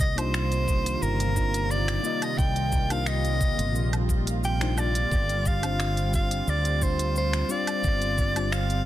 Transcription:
Already playing: C2 C3 D#3 G3 A#3 F4
0.00 D#5, kick, shaker
0.16 A#3 D4 D#4 F4 C5, closed hi-hat, low woodblock, shaker
0.34 finger snap, shaker
0.52 closed hi-hat, shaker
0.68 kick, shaker
0.86 closed hi-hat, shaker
1.02 G1 A#4, shaker
1.20 closed hi-hat, shaker
1.35 A#3 D4 D#4 F4 C5, kick, shaker
1.54 closed hi-hat, shaker
1.71 D5, shaker
1.88 finger snap, closed hi-hat, shaker
2.03 A#3 D#4 F4 D5 D#5, shaker
2.22 D#5, closed hi-hat, low woodblock, shaker
2.38 C2 G5, kick, shaker
2.56 closed hi-hat, shaker
2.72 kick, shaker
2.90 A#3 D4 D#4 F4 C5 F5, closed hi-hat, low woodblock, shaker
3.06 D#5, finger snap, shaker
3.25 closed hi-hat, shaker
3.41 kick, shaker
3.58 G1, closed hi-hat, shaker
3.74 A#1, shaker
3.93 closed hi-hat, low woodblock, shaker
4.09 kick, shaker
4.27 closed hi-hat, shaker
4.44 G5, shaker
4.60 A#3 D4 D#4 F4 C5, finger snap, closed hi-hat, shaker
4.76 A#3 D4 D#4 F4 D5, low woodblock, shaker
4.95 closed hi-hat, shaker
5.11 G1 C4, kick, shaker
5.29 closed hi-hat, shaker
5.46 F5, kick, shaker
5.62 G3 C4 D4 F4 C5, closed hi-hat, low woodblock, shaker
5.80 finger snap, shaker
5.97 closed hi-hat, shaker
6.14 F5, kick, shaker
6.31 closed hi-hat, shaker
6.47 D2 D5, shaker
6.65 closed hi-hat, shaker
6.81 G3 C4 D4 F4 C5, kick, shaker
6.99 closed hi-hat, shaker
7.16 C5, shaker
7.33 finger snap, closed hi-hat, shaker
7.48 G3 C4 D4 F4 D5 F5, shaker
7.67 closed hi-hat, low woodblock, shaker
7.84 G1, kick, shaker
8.02 closed hi-hat, shaker
8.18 kick, shaker
8.35 G3 C4 D4 F4 C5, closed hi-hat, low woodblock, shaker
8.52 F5, finger snap, shaker
8.70 closed hi-hat, shaker

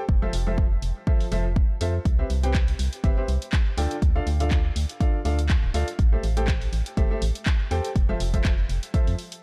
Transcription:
0.09 F1, kick
0.22 F3 F4 A4 C5 E5
0.33 F1, open hi-hat
0.47 F3 F4 A4 C5 E5
0.58 kick
0.82 F1, open hi-hat
1.07 F3 F4 A4 C5 E5, kick
1.20 open hi-hat
1.32 F1 F3 F4 A4 C5 E5, open hi-hat
1.56 kick
1.81 F2 F4 A4 C5 E5, open hi-hat
2.05 C2, kick, closed hi-hat
2.19 C4 G4 B4 C5 E5
2.30 C2, open hi-hat
2.43 C4 G4 B4 C5 G5, closed hi-hat
2.54 kick, clap, closed hi-hat
2.68 open hi-hat
2.79 C2, open hi-hat
2.93 closed hi-hat
3.04 G1 C4 G4 B4 C5 E5, kick, closed hi-hat
3.17 C4 G4 B4 C5 E5
3.28 C2, open hi-hat
3.42 closed hi-hat
3.53 kick, clap, closed hi-hat
3.77 D2 D3 F4 A4 D5 G5, open hi-hat
3.91 closed hi-hat
4.02 D2, kick, closed hi-hat
4.16 D3 F4 A4 D5 F5
4.27 D2, open hi-hat
4.40 D3 F4 A4 D5 F5, closed hi-hat
4.51 kick, clap, closed hi-hat
4.76 D2, open hi-hat
4.89 closed hi-hat
5.00 D3 F4 A4 D5 F5, kick, closed hi-hat
5.25 D2 D3 F4 A4 D5 F5, open hi-hat
5.39 closed hi-hat
5.49 kick, clap, closed hi-hat
5.63 D1
5.74 D2 F4 A4 D5 F5, open hi-hat
5.88 closed hi-hat
5.99 A1, kick, closed hi-hat
6.12 A3 G4 A4 C5 E5
6.23 A1, open hi-hat
6.37 A3 G4 A4 C5 G5, closed hi-hat
6.48 kick, clap, closed hi-hat
6.62 open hi-hat
6.73 A1, open hi-hat
6.86 closed hi-hat
6.97 G1 A3 G4 A4 C5 E5, kick, closed hi-hat
7.11 A3 G4 A4 C5 E5
7.22 A1, open hi-hat
7.35 closed hi-hat
7.46 kick, clap, closed hi-hat
7.71 E2 G4 A4 C5 G5, open hi-hat
7.85 closed hi-hat
7.96 F1, kick, closed hi-hat
8.09 F3 F4 A4 C5 E5
8.20 F1, open hi-hat
8.34 F3 F4 A4 C5 E5, kick, closed hi-hat
8.44 kick, clap, closed hi-hat
8.69 F1, open hi-hat
8.83 closed hi-hat
8.94 F3 F4 A4 C5 E5, kick, closed hi-hat
9.07 F2, open hi-hat
9.19 open hi-hat
9.32 closed hi-hat

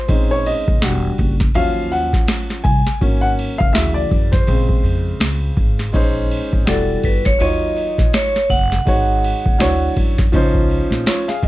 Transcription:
Already playing: C5
0.08 A#1 G#3 C4 C#4 D#4, kick, ride
0.31 C#5
0.46 D#5, ride
0.68 F#1, kick
0.81 E1 G3 D4 F#4, snare, hi-hat pedal, ride
1.18 F#1, kick, ride
1.40 kick, snare
1.55 D#2 F3 F#3 C#4 F5, ride
1.92 F#5, ride
2.13 kick, snare
2.28 snare, hi-hat pedal, ride
2.50 snare
2.64 C2 G#5, kick, ride
2.87 snare
3.01 G#1 F#3 A#3 C#4, kick, ride
3.21 F#5
3.39 ride
3.58 F#1 F5, kick, ride
3.73 D2 C#3 E3 F#3 E5, snare, hi-hat pedal, ride
3.94 D5
4.11 F#2, kick, ride
4.32 C5, kick, snare, ride
4.47 A#2 C#3 G#3 C4, kick, ride
4.69 kick
4.84 F2, ride
5.06 ride
5.20 C#2, snare, hi-hat pedal, ride
5.57 G#1, kick, ride
5.79 snare, ride
5.92 A#1 G#3 C#4 D#4 C5, kick, crash, ride
6.31 ride
6.53 G#1, kick
6.66 E1 G3 E4 F#4 A4 D5, snare, hi-hat pedal, ride
7.03 G1 B4, kick, ride
7.25 C#5, kick, snare
7.39 D#2 F#3 D#4 F4 C#5 D#5, ride
7.77 ride
7.98 A#1, kick, snare
8.13 C#5, snare, hi-hat pedal, ride
8.36 snare
8.50 F#1 F#5, kick, ride
8.72 snare
8.85 G#1 G#3 D#4 F#4 C#5, kick, ride
9.24 ride
9.46 F#1, kick
9.58 D2 F#3 D4 E4 C#5, snare, hi-hat pedal, ride
9.97 F#2, kick, ride
10.18 kick, snare
10.32 C#2 F3 C#4 D#4 C5, kick, ride
10.54 kick
10.70 ride
10.90 A#1, snare
11.06 F4 C#5, snare, hi-hat pedal, ride
11.28 G#4 F5, snare
11.43 G#1 D#5, kick, ride

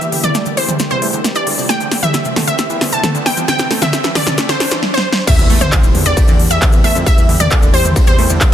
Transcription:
Already playing: E3 G3 A#3 G4 E5, riser
0.01 E2 E3, closed hi-hat, cabasa
0.12 E2 D3, open hi-hat
0.23 E2 C3 D5, closed hi-hat, mid tom, cabasa
0.35 A3, snare, closed hi-hat, cabasa
0.46 E1 D3, closed hi-hat, cabasa
0.57 E2 C5, open hi-hat
0.68 E2 E3, closed hi-hat, mid tom, cabasa
0.79 D3, snare, closed hi-hat, cabasa
0.90 E2 C3 C5, cabasa
1.02 E2 A3, open hi-hat
1.13 E2 D3, closed hi-hat, cabasa
1.24 snare, closed hi-hat, cabasa
1.35 E2 E3 D5, closed hi-hat, cabasa
1.47 E2 D3, open hi-hat
1.58 F2 C3, open hi-hat, cabasa
1.69 A3 C4 G5, snare, closed hi-hat, cabasa
1.80 E2 D3, closed hi-hat, cabasa
1.92 E2, snare, open hi-hat
2.03 E2 E3 E5, closed hi-hat, mid tom, cabasa
2.14 D3, snare, closed hi-hat, cabasa
2.25 E1 C3, closed hi-hat, cabasa
2.36 E2 A3, snare, open hi-hat, mid tom
2.47 E2 D3 E5, closed hi-hat, cabasa
2.58 snare, closed hi-hat, cabasa
2.70 E2 E3, cabasa
2.81 E2 D3, snare, open hi-hat
2.92 E2 C3 A5, closed hi-hat, cabasa
3.03 A3, snare, closed hi-hat, mid tom, cabasa
3.15 E2 D3, closed hi-hat, cabasa
3.26 E2 G5, snare, open hi-hat
3.37 F2 E3, closed hi-hat, cabasa
3.48 D3 G5, snare, closed hi-hat, cabasa
3.59 E2 C3, snare, closed hi-hat, cabasa
3.71 E2 A3, snare, open hi-hat
3.82 E2 D3 E5, snare, closed hi-hat, mid tom, cabasa
3.93 snare, closed hi-hat, cabasa
4.04 E1 E3, snare, closed hi-hat, cabasa
4.15 E2 D3 D5, snare, open hi-hat, mid tom
4.27 E2 C3, snare, closed hi-hat, mid tom, cabasa
4.38 A3, snare, closed hi-hat, cabasa
4.49 E2 D3 C5, snare, closed hi-hat, cabasa
4.60 E2, snare, open hi-hat
4.71 E2 E3, snare, closed hi-hat, cabasa
4.83 snare
4.94 C5, snare
5.13 snare
5.27 D3 E3 G3 A#3 G4 E5, kick, closed hi-hat, crash, ride, impact, cabasa
5.39 E2 C3, closed hi-hat, cabasa
5.50 E2 A3, open hi-hat
5.61 E2 D3 C5, closed hi-hat, mid tom, cabasa
5.72 kick, clap, closed hi-hat, ride, cabasa
5.83 E1 E3, closed hi-hat, cabasa
5.95 E2 D3, open hi-hat, mid tom
6.06 E2 C3 D5, closed hi-hat, cabasa
6.17 A3, kick, closed hi-hat, ride, cabasa
6.28 E2 D3, closed hi-hat, cabasa
6.39 E2, open hi-hat
6.51 E2 E3 E5, closed hi-hat, cabasa
6.62 D3, kick, clap, closed hi-hat, mid tom, ride, cabasa
6.72 E2 C3, closed hi-hat, cabasa
6.84 E2 A3 E5, open hi-hat
6.95 F2 D3, closed hi-hat, cabasa
7.06 E5, kick, closed hi-hat, ride, cabasa
7.18 E2 E3, closed hi-hat, cabasa
7.29 E2 D3, open hi-hat
7.40 E2 C3 D5, closed hi-hat, mid tom, cabasa
7.51 A3, kick, clap, closed hi-hat, ride, cabasa
7.62 E1 D3, closed hi-hat, cabasa
7.74 E2 C5, open hi-hat
7.85 E2 E3, closed hi-hat, mid tom, cabasa
7.96 D3, kick, closed hi-hat, ride, cabasa
8.07 E2 C3 C5, closed hi-hat, cabasa
8.18 E2 A3, open hi-hat
8.30 E2 D3, closed hi-hat, cabasa
8.41 kick, clap, closed hi-hat, ride, cabasa

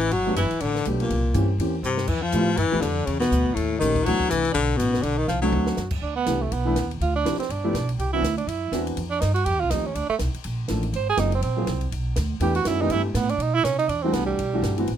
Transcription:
Already playing: A1 E3 E4
0.01 ride
0.11 G1 F#3 F#4, ride
0.26 F#3 A3 B3 D4 G4
0.36 F#1 E3 E4, hi-hat pedal, ride
0.51 muted upright bass stroke, ride
0.60 A1 D3 D4, ride
0.75 snare
0.85 B1 F#3 A3 B3 D4 G4, hi-hat pedal, ride
1.00 A#2 A#3, ride
1.10 C2, ride
1.34 G2 E3 A#3 C4 C#4 G4, hi-hat pedal, ride
1.58 E2 E3 A#3 C4 C#4 G4, ride
1.83 G2 C3 C4, hi-hat pedal
1.97 snare
2.08 F2 E3 E4, kick, crash
2.22 F3 F4
2.32 A2 F3 A3 B3 E4 G4, hi-hat pedal, ride
2.57 G2 E3 E4, ride
2.65 F2
2.72 E2 F3 A3 B3 E4 G4
2.81 F2 D3 D4, hi-hat pedal, ride
3.06 E2 C#3 C#4, ride
3.19 B2 B3, snare, ride
3.32 D2, hi-hat pedal
3.46 kick
3.54 D#2 A2 A3, ride
3.79 A#1 D#3 A3 A#3 C#4 D#4 G4, hi-hat pedal, ride
3.95 kick, ride
4.03 D2 E3 F#3 A3 B3 F#4, ride
4.07 D4 F#4
4.20 muted upright bass stroke, kick
4.29 C2 E3 E4, hi-hat pedal, ride
4.45 ride
4.52 B1 D3 D4, ride
4.77 A1 B2 B3, hi-hat pedal, ride
4.94 snare
5.02 B1 D3 D4, ride
5.17 D#3 D#4
5.28 C2 F3 F4, snare, hi-hat pedal
5.42 F#3 A3 C4 D4 F#4 A4, high tom
5.52 D2, high tom
5.66 snare
5.77 F#2, snare, hi-hat pedal
5.91 kick, crash
6.02 D2 D4
6.16 B3
6.26 C2 E3 A3 B3 D4 G4, snare, hi-hat pedal, ride
6.42 A3
6.52 B1 B3, ride
6.65 E3 A3 B3 D4 E4
6.76 D#2, snare, hi-hat pedal, ride
6.91 ride
7.00 D2 F4, ride
7.16 D4
7.24 C2 F3 C4 D4 E4 G4, snare, hi-hat pedal, ride
7.34 snare
7.38 C4, muted upright bass stroke, snare, ride
7.49 G1 D4, ride
7.64 F3 A3 B3 E4 G4
7.73 B1, snare, hi-hat pedal, ride
7.89 ride
7.98 C2 G4, ride
8.13 E3 B3 C4 D4 E4 F#4
8.22 D2, snare, hi-hat pedal, ride
8.37 D4, ride
8.47 F#2 E4, ride
8.72 E2 E3 B3 C4 D4 F#4, snare, hi-hat pedal, ride
8.87 ride
8.97 F2, ride
9.10 D4
9.20 G2 D#4, snare, hi-hat pedal, ride
9.34 F#4, ride
9.45 F2 G4, ride
9.55 D#2
9.60 C2 F4
9.70 D#2 F3 A3 C4 D#4 G4, snare, hi-hat pedal, ride
9.86 C#4
9.95 D2 D4, ride
10.09 A3, muted upright bass stroke
10.19 C2, snare, hi-hat pedal, ride
10.34 muted upright bass stroke, ride
10.44 A#1, ride
10.68 A1 F3 A3 A#3 D4 A4, snare, hi-hat pedal, ride
10.83 ride
10.93 G#1 C5, ride
11.10 G#4
11.17 F#1 F#3 A#3 C4 D#4 F4 G#4, snare, hi-hat pedal, ride
11.32 C4, ride
11.42 A#1 C4, ride
11.57 F#3 A#3 C4 F4 G#4
11.67 C2, snare, hi-hat pedal, ride
11.81 ride
11.92 B1, ride
12.16 D2, snare, hi-hat pedal, ride
12.40 E2 E3 A3 B3 D4 G4, ride
12.55 F#4, ride
12.65 F#2 D#3 G#3 A#3 C#4 E4 F#4, snare, hi-hat pedal, ride
12.81 E3 A3 B3 D4 D#4 G4
12.90 G2 E3 A3 B3 D4 E4 G4, ride
13.05 G3
13.14 A2 B3, snare, hi-hat pedal, ride
13.29 D4, ride
13.38 B2 D#4, ride
13.55 E4
13.63 C3 C#4, snare, hi-hat pedal, ride
13.79 D#4, ride
13.88 E2 D4, ride
14.02 E3 G3 A3 C4 D4 F#4
14.13 C2 B3, snare, hi-hat pedal, ride
14.26 G3
14.38 B1, ride
14.53 E3 G3 A3 D4 F#4
14.62 G1, snare, hi-hat pedal, ride
14.77 E3 A3 B3 C4 F#4, ride
14.87 A1, ride

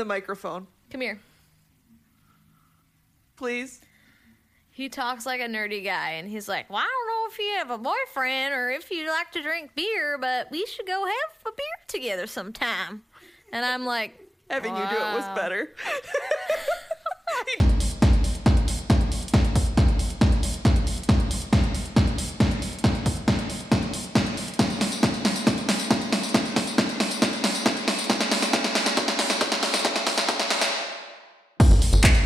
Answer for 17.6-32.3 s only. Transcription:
17.69 closed hi-hat
17.80 open hi-hat
17.91 closed hi-hat
18.02 kick, snare, closed hi-hat
18.13 closed hi-hat
18.24 open hi-hat
18.35 closed hi-hat
18.46 kick, snare, closed hi-hat
18.57 closed hi-hat
18.68 open hi-hat
18.79 closed hi-hat
18.90 kick, snare, closed hi-hat
19.01 closed hi-hat
19.12 open hi-hat
19.23 closed hi-hat
19.28 closed hi-hat
19.34 kick, snare, closed hi-hat
19.45 closed hi-hat
19.55 kick, open hi-hat
19.66 closed hi-hat
19.77 kick, snare, closed hi-hat
19.88 closed hi-hat
19.99 open hi-hat
20.10 closed hi-hat
20.21 kick, snare, closed hi-hat
20.32 closed hi-hat
20.43 open hi-hat
20.54 closed hi-hat
20.65 kick, snare, closed hi-hat
20.76 closed hi-hat
20.87 open hi-hat
20.98 closed hi-hat
21.03 closed hi-hat
21.09 kick, snare, closed hi-hat
21.20 closed hi-hat
21.31 open hi-hat
21.42 closed hi-hat
21.53 kick, snare, closed hi-hat
21.64 closed hi-hat
21.75 open hi-hat
21.86 closed hi-hat
21.96 kick, snare, closed hi-hat
22.07 closed hi-hat
22.18 open hi-hat
22.29 closed hi-hat
22.40 kick, snare, closed hi-hat
22.51 closed hi-hat
22.62 open hi-hat
22.73 closed hi-hat
22.79 closed hi-hat
22.84 kick, snare, closed hi-hat
22.95 closed hi-hat
23.06 kick, open hi-hat
23.17 closed hi-hat
23.28 kick, snare, closed hi-hat
23.39 closed hi-hat
23.50 open hi-hat
23.61 closed hi-hat
23.72 kick, snare, closed hi-hat
23.83 closed hi-hat
23.93 open hi-hat
24.04 closed hi-hat
24.15 kick, snare, closed hi-hat
24.26 closed hi-hat
24.37 open hi-hat
24.48 closed hi-hat
24.54 closed hi-hat
24.59 kick, snare, closed hi-hat, tambourine
24.70 closed hi-hat, tambourine
24.81 snare, open hi-hat
24.92 closed hi-hat, tambourine
25.03 kick, snare, closed hi-hat, tambourine
25.14 closed hi-hat, tambourine
25.25 snare, open hi-hat
25.36 closed hi-hat, tambourine
25.47 kick, snare, closed hi-hat, tambourine
25.58 closed hi-hat, tambourine
25.69 snare, open hi-hat
25.80 closed hi-hat, tambourine
25.91 kick, snare, closed hi-hat, tambourine
26.02 closed hi-hat, tambourine
26.12 snare, open hi-hat
26.23 closed hi-hat, tambourine
26.29 closed hi-hat
26.34 kick, snare, closed hi-hat, tambourine
26.45 closed hi-hat, tambourine
26.56 kick, snare, open hi-hat
26.67 closed hi-hat, tambourine
26.78 kick, snare, closed hi-hat, tambourine
26.89 closed hi-hat, tambourine
27.00 snare, open hi-hat
27.11 closed hi-hat, tambourine
27.22 kick, snare, closed hi-hat, tambourine
27.33 closed hi-hat, tambourine
27.44 snare, open hi-hat
27.55 closed hi-hat, tambourine
27.66 kick, snare, closed hi-hat, tambourine
27.77 closed hi-hat, tambourine
27.88 snare, open hi-hat
27.99 closed hi-hat, tambourine
28.04 closed hi-hat
28.10 kick, snare, closed hi-hat, tambourine
28.21 snare, closed hi-hat, tambourine
28.31 snare, open hi-hat
28.42 snare, tambourine
28.53 kick, snare, closed hi-hat, tambourine
28.64 snare, closed hi-hat, tambourine
28.75 snare, open hi-hat
28.86 snare, closed hi-hat, tambourine
28.97 kick, snare, closed hi-hat, tambourine
29.08 snare, closed hi-hat, tambourine
29.19 snare, open hi-hat
29.30 snare, closed hi-hat, tambourine
29.41 kick, snare, closed hi-hat, tambourine
29.52 snare, closed hi-hat, tambourine
29.63 snare, open hi-hat
29.74 snare, closed hi-hat, tambourine
29.79 closed hi-hat
29.85 kick, snare, closed hi-hat, tambourine
29.96 snare, closed hi-hat, tambourine
30.07 kick, snare, open hi-hat
30.18 snare, closed hi-hat, tambourine
30.29 kick, snare, closed hi-hat, tambourine
30.39 snare, closed hi-hat, tambourine
30.50 snare, open hi-hat
30.61 snare, closed hi-hat, tambourine
31.60 kick, closed hi-hat, crash, tambourine
31.71 G1, closed hi-hat, tambourine
31.82 open hi-hat
31.93 G1, closed hi-hat, tambourine
32.04 kick, clap, closed hi-hat, tambourine
32.15 closed hi-hat, tambourine

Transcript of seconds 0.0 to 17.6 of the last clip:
the microphone. Come here. Please. He talks like a nerdy guy and he's like, Well, I don't know if you have a boyfriend or if you like to drink beer, but we should go have a beer together sometime. And I'm like, Having wow. you do it was better. he